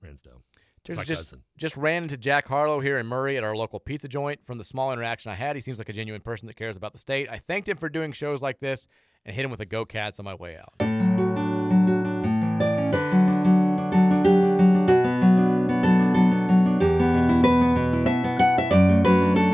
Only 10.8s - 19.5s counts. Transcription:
10.80 A2 A4
11.00 F#3
11.18 F#4
11.36 D4
11.70 F#3
11.87 F#4
12.05 D4
12.23 A2
12.41 E3
12.60 E4 D5
12.78 C#4
12.93 D3 B4
13.12 F#3
13.28 D4
13.45 F#3
13.78 D4
13.92 F#3 A4
14.11 D4
14.25 F#3 G4
14.42 D4
14.59 F#3
14.74 D4
14.88 B2 F#4
15.04 B3
15.22 F#3
15.37 D4
15.69 B3
15.83 F#3 A4
15.99 D4
16.14 F#3 A4
16.31 B3
16.49 F#3
16.66 D4
16.80 E2 G4
16.99 B3
17.14 B2
17.29 E4
17.44 B4
17.61 B3
17.76 B2
17.93 E4
18.06 B2 E5
18.24 B3
18.39 B2 F#5
18.58 E4 E5
18.71 F#2 D5
18.89 A3
19.05 F#3 B4
19.21 D4
19.36 A4

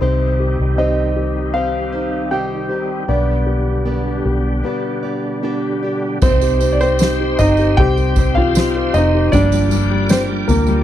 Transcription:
Already playing: D#3 C4 D#4
0.01 C2 C3 G3 C4 D#4 G4 C5
0.40 G4
0.60 C2
0.78 C3 C4 D#4 G4 C5 D#5
1.16 G4
1.54 C4 D#4 G4 C5 F5
1.92 D#4 G4 C5
2.31 C3 C4 D#4 G4 C5 G5
2.69 D#4 G4 C5
3.08 B1 B2 D3 B3 D4 G4 D5
3.46 G4
3.85 B3 D4 G4 B4 D5
4.25 B1 G4
4.63 B3 D4 G4 D5
5.03 D4 G4 D5
5.43 B3 D4 G4 D5
5.83 D4 G4 D5
6.22 C2 C3 G3 C4 D#4 G4 C5 G5 C6, kick, floor tom, crash, tambourine
6.41 G4, tambourine
6.60 C4 D#4 G4, tambourine
6.73 D5
6.81 C4 G4 C5, tambourine
6.99 G3 C4 D#4 G4, snare, tambourine
7.21 G4
7.39 G1 C4 D#4 D#5, floor tom, tambourine
7.57 G4, tambourine
7.77 C2 C4 G4 G5, kick, floor tom
7.97 G4, tambourine
8.16 C4 D#4 G4, kick, tambourine
8.35 F4 G4 F5, floor tom
8.55 G3 C4 D#4 G4, snare, tambourine
8.76 G4
8.93 F1 C4 D#4 G4 D#5, tambourine
9.15 G4
9.32 G1 G2 D3 F3 G3 A#3 D4 F4 G4 A#4 D5 D6, floor tom, tambourine
9.52 G3, tambourine
9.70 F3 G3 A#3 D4 G4, tambourine
9.91 G3
10.09 F3 G3 A#3 C4 D4 G4 C5, snare, tambourine
10.30 G3
10.48 D2 G3 A#3 A#4, floor tom, tambourine
10.67 G3, tambourine

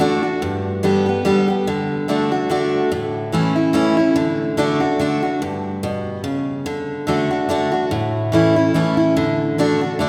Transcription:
0.00 D3 A3 D4 F#4
0.23 D4 F#4
0.42 G2
0.83 D3 G3 B3 G4
1.06 B3 G4
1.25 D3 G3 B3 G4
1.48 B3 G4
1.67 D3
2.08 D3 A3 D4 F#4
2.32 D4 F#4
2.50 D3 A3 D4 F#4
2.92 A2
3.32 E3 A3 C#4 E4
3.56 C#4 E4
3.73 E3 A3 C#4 E4
3.97 C#4 E4
4.16 D3
4.57 D3 A3 D4 F#4
4.80 D4 F#4
4.99 D3 A3 D4 F#4
5.23 D4 F#4
5.42 G2
5.83 B2
6.24 C#3
6.66 D3
7.07 D3 A3 D4 F#4
7.31 D4 F#4
7.49 D3 A3 D4 F#4
7.72 D4 F#4
7.91 A2
8.32 E3 A3 C#4 E4
8.56 C#4 E4
8.74 E3 A3 C#4 E4
8.97 C#4 E4
9.17 D3
9.58 D3 A3 D4 F#4
9.81 D4 F#4
9.99 D3 A3 D4 F#4

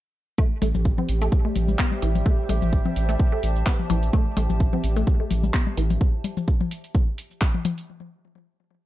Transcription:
0.38 G3 A3 G4, kick, shaker
0.62 A1 A3, open hi-hat, low conga
0.71 A1 C5, high tom, shaker
0.85 E5, kick, shaker
0.98 C4, high tom
1.09 A1, open hi-hat
1.22 A3, open hi-hat, shaker
1.32 kick, shaker
1.45 A3
1.55 A1, open hi-hat, high tom
1.68 low conga, shaker
1.79 B3, kick, clap, shaker
1.92 low conga
2.02 A1 E3, open hi-hat
2.15 open hi-hat, high tom, shaker
2.21 A5
2.26 A3, kick, shaker
2.49 A1 A3, open hi-hat, low conga
2.62 A1, high tom, shaker
2.73 kick, shaker
2.85 C4, high tom
2.96 A1, open hi-hat
3.09 A3, open hi-hat, shaker
3.20 kick, shaker
3.32 A3
3.43 A1, open hi-hat
3.56 shaker
3.66 B3, kick, clap, shaker
3.79 high tom
3.90 A1 E3, open hi-hat, high tom
4.03 open hi-hat, shaker
4.13 A3, kick, shaker
4.37 A1 A3, open hi-hat, low conga
4.50 A1, high tom, shaker
4.60 kick, shaker
4.73 C4, high tom
4.84 A1, open hi-hat
4.96 A3, open hi-hat, shaker
5.07 kick, shaker
5.20 A3
5.30 A1, open hi-hat, high tom
5.43 low conga, shaker
5.54 B3, kick, clap, shaker
5.67 low conga
5.77 A1 E3, open hi-hat
5.90 open hi-hat, high tom, shaker
6.01 kick, shaker
6.24 open hi-hat, low conga
6.37 high tom, shaker
6.48 kick, shaker
6.61 high tom
6.71 open hi-hat
6.84 open hi-hat, shaker
6.95 kick, shaker
7.18 open hi-hat
7.31 shaker
7.41 kick, clap, shaker
7.54 high tom
7.65 open hi-hat, high tom
7.78 open hi-hat, shaker

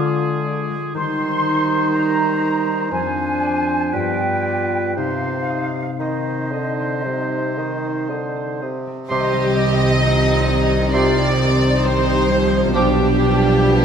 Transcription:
Already playing: D3 G#3 D4 F4 G#4 C5 D5
0.00 F5
0.23 G#4
0.46 D5
0.70 G#3
0.94 D#3 G3 D#4 C5 C6
1.19 C4
1.43 C5
1.68 G4
1.91 G5 A#5
2.16 C5
2.41 G4
2.66 C4
2.90 F2 F3 C4 D4 C5 G#5
3.16 C4
3.42 D5
3.67 C5
3.92 G2 G3 B3 F4 B4 G5
4.20 B3
4.45 D5
4.71 B4
4.96 C3 C4 D#4 C5 F5
5.24 C4
5.50 D#5
5.76 C5
5.99 D#3 D#4 C5 D#5
6.26 C5
6.52 D3 D#5
6.79 C4
7.04 C3 G3
7.32 C4
7.58 D#3 D#5
7.84 C5
8.09 D3 D#5
8.36 C5
8.62 C3 D#5
8.87 C4
9.09 C2 C3 D#3 G3 C4 G4 D#5 C6
9.33 G3
9.57 C4
9.80 G4
10.01 F3 D#4 C5
10.25 G4
10.47 D#3 G5
10.71 C6
10.92 C3 C4 F4 G4 D5 G5 C6
11.17 C5
11.39 D#4 G4
11.62 C4
11.84 D#3 G3 C4 G4 C5
12.07 C4
12.30 F3 G3
12.52 C4
12.74 B1 B2 F3 G3 D4 G4 D6
12.97 B3
13.19 D4
13.40 F4
13.62 B3 D4 G4

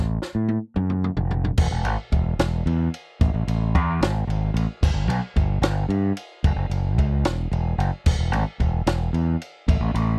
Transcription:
Already playing: A1
0.22 snare
0.35 A2
0.49 high tom
0.76 F#2, mid tom
0.90 mid tom
1.04 mid tom
1.17 F1, floor tom
1.31 floor tom
1.45 floor tom
1.58 E1, kick, crash
1.71 E1
1.84 G#1, ride
2.12 E1, kick, ride
2.39 E1, snare, ride
2.66 E2, ride
2.94 ride
3.21 A1, kick, ride
3.34 A1
3.48 A1, ride
3.75 E2, kick, ride
4.01 G#1, snare, ride
4.27 G#1, ride
4.54 A1, ride
4.83 G1, kick, crash
4.94 G1
5.08 B1, ride
5.36 G1, kick, ride
5.62 G1, snare, ride
5.89 G2, ride
6.17 ride
6.44 F#1, kick, ride
6.56 F#1
6.70 F#1, ride
6.98 C#2, kick, ride
7.24 E1, snare, ride
7.52 E1, ride
7.78 F#1, ride
8.06 E1, kick, crash
8.19 E1
8.32 G#1, ride
8.60 E1, kick, ride
8.87 E1, snare, ride
9.13 E2, ride
9.42 ride
9.68 A1, kick, ride
9.80 A1
9.94 A1, ride

